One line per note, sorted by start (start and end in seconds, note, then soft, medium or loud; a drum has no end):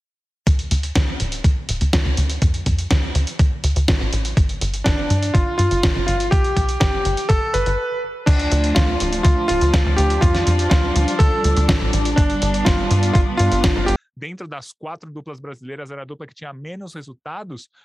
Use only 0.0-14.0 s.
0.47 0.67 D2 medium
0.47 kick loud
0.47 closed hi-hat medium
0.59 closed hi-hat soft
0.71 0.92 D2 medium
0.71 closed hi-hat medium
0.83 closed hi-hat soft
0.95 1.16 D2 medium
0.95 kick loud
0.95 snare loud
0.95 closed hi-hat medium
1.20 1.40 D1 medium
1.20 closed hi-hat medium
1.32 closed hi-hat soft
1.44 1.55 D2 medium
1.44 kick loud
1.44 closed hi-hat medium
1.69 1.79 D1 medium
1.69 closed hi-hat medium
1.81 1.91 D2 medium
1.81 closed hi-hat medium
1.93 2.03 D2 medium
1.93 kick loud
1.93 snare loud
1.93 closed hi-hat medium
2.05 2.16 D2 medium
2.17 2.38 D2 loud
2.17 closed hi-hat medium
2.30 closed hi-hat soft
2.42 2.62 F2 medium
2.42 kick loud
2.42 closed hi-hat medium
2.54 closed hi-hat soft
2.66 2.87 F2 medium
2.66 kick medium
2.66 closed hi-hat medium
2.79 closed hi-hat soft
2.91 3.11 D2 medium
2.91 kick loud
2.91 snare loud
2.91 closed hi-hat medium
3.15 3.25 D2 medium
3.15 closed hi-hat medium
3.27 closed hi-hat soft
3.39 3.50 D2 medium
3.39 kick loud
3.39 closed hi-hat medium
3.64 3.74 D2 medium
3.64 closed hi-hat medium
3.76 3.86 D2 medium
3.76 closed hi-hat soft
3.88 3.98 A1 loud
3.88 kick loud
3.88 snare loud
3.88 closed hi-hat medium
4.01 4.11 A1 medium
4.13 4.33 A1 medium
4.13 closed hi-hat medium
4.25 closed hi-hat soft
4.37 4.57 G1 medium
4.37 kick loud
4.37 closed hi-hat medium
4.49 closed hi-hat soft
4.61 4.82 G1 medium
4.61 closed hi-hat medium
4.74 closed hi-hat soft
4.84 5.06 G1 medium
4.84 5.35 D4 medium
4.84 kick loud
4.84 snare loud
4.84 closed hi-hat medium
5.10 5.31 G2 medium
5.10 closed hi-hat medium
5.23 closed hi-hat soft
5.34 5.45 G1 loud
5.34 5.56 F4 medium
5.34 kick loud
5.34 closed hi-hat medium
5.58 5.69 G2 medium
5.58 6.05 F4 medium
5.58 closed hi-hat medium
5.71 5.81 G1 medium
5.71 closed hi-hat soft
5.83 5.94 G1 medium
5.83 kick loud
5.83 snare loud
5.83 closed hi-hat medium
5.95 6.06 G1 medium
6.07 6.28 G1 loud
6.07 6.32 F4 medium
6.07 closed hi-hat medium
6.20 closed hi-hat soft
6.31 6.53 B1 medium
6.31 6.77 G4 medium
6.31 kick loud
6.31 closed hi-hat medium
6.44 closed hi-hat soft
6.57 6.77 B1 medium
6.57 kick medium
6.57 closed hi-hat medium
6.69 closed hi-hat soft
6.80 7.01 G1 medium
6.80 7.31 G4 medium
6.80 kick loud
6.80 snare loud
6.80 closed hi-hat medium
7.05 7.16 G1 loud
7.05 closed hi-hat medium
7.17 closed hi-hat soft
7.29 7.40 G1 medium
7.29 7.54 A4 loud
7.29 kick loud
7.29 closed hi-hat medium
7.54 7.64 G1 medium
7.54 7.99 B4 medium
7.54 closed hi-hat medium
7.66 7.76 G1 medium
7.66 closed hi-hat soft
8.26 8.48 D2 loud
8.26 12.14 F3 medium
8.26 10.21 A3 medium
8.26 8.77 D4 medium
8.26 13.96 D4 medium
8.26 kick loud
8.26 closed hi-hat medium
8.26 crash medium
8.39 closed hi-hat soft
8.52 8.72 D2 medium
8.52 closed hi-hat medium
8.64 closed hi-hat medium
8.75 8.96 D2 medium
8.75 9.22 F4 medium
8.75 kick loud
8.75 snare loud
8.75 closed hi-hat medium
9.00 9.21 D1 medium
9.00 closed hi-hat medium
9.13 closed hi-hat medium
9.23 9.35 D2 medium
9.23 9.46 F4 medium
9.23 kick loud
9.23 closed hi-hat medium
9.48 9.59 D1 medium
9.48 9.99 F4 loud
9.48 closed hi-hat medium
9.61 9.72 D2 medium
9.61 closed hi-hat medium
9.74 9.84 D2 medium
9.74 kick loud
9.74 snare loud
9.74 closed hi-hat medium
9.86 9.96 D2 medium
9.96 10.19 D2 loud
9.96 10.22 G4 medium
9.96 closed hi-hat medium
10.10 closed hi-hat medium
10.21 10.43 F2 medium
10.21 13.96 G3 medium
10.21 10.67 F4 medium
10.21 kick loud
10.21 closed hi-hat medium
10.35 snare soft
10.35 closed hi-hat soft
10.47 10.67 F2 medium
10.47 closed hi-hat medium
10.59 closed hi-hat soft
10.70 10.92 D2 medium
10.70 11.21 F4 medium
10.70 kick loud
10.70 snare loud
10.70 closed hi-hat medium
10.96 11.06 D2 medium
10.96 closed hi-hat medium
11.08 closed hi-hat medium
11.19 11.30 D2 medium
11.19 11.89 A4 medium
11.19 kick loud
11.19 closed hi-hat medium
11.44 11.55 D2 medium
11.44 closed hi-hat medium
11.57 11.67 D2 medium
11.57 closed hi-hat soft
11.69 11.79 A1 loud
11.69 kick loud
11.69 snare loud
11.69 closed hi-hat medium
11.81 11.91 A1 medium
11.93 12.14 A1 medium
11.93 closed hi-hat medium
12.05 closed hi-hat medium
12.16 12.38 G1 medium
12.16 13.96 B3 medium
12.16 12.62 D4 medium
12.16 kick loud
12.16 closed hi-hat medium
12.30 closed hi-hat soft
12.42 12.62 G1 loud
12.42 closed hi-hat medium
12.54 closed hi-hat soft
12.65 12.87 G1 medium
12.65 13.11 F4 medium
12.65 kick loud
12.65 snare loud
12.65 closed hi-hat medium
12.91 13.11 G2 medium
12.91 closed hi-hat medium
13.03 closed hi-hat soft
13.13 13.25 G1 loud
13.13 13.19 F4 medium
13.13 kick loud
13.13 closed hi-hat medium
13.37 13.50 G2 medium
13.37 13.89 F4 medium
13.37 closed hi-hat medium
13.52 13.62 G1 medium
13.52 closed hi-hat soft
13.64 13.74 G1 medium
13.64 kick loud
13.64 snare loud
13.64 closed hi-hat medium
13.76 13.86 G1 medium
13.86 13.96 G1 loud
13.86 13.96 G4 medium
13.86 closed hi-hat medium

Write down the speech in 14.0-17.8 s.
dentro das quatro duplas brasileiras, era a dupla que tinha menos resultados,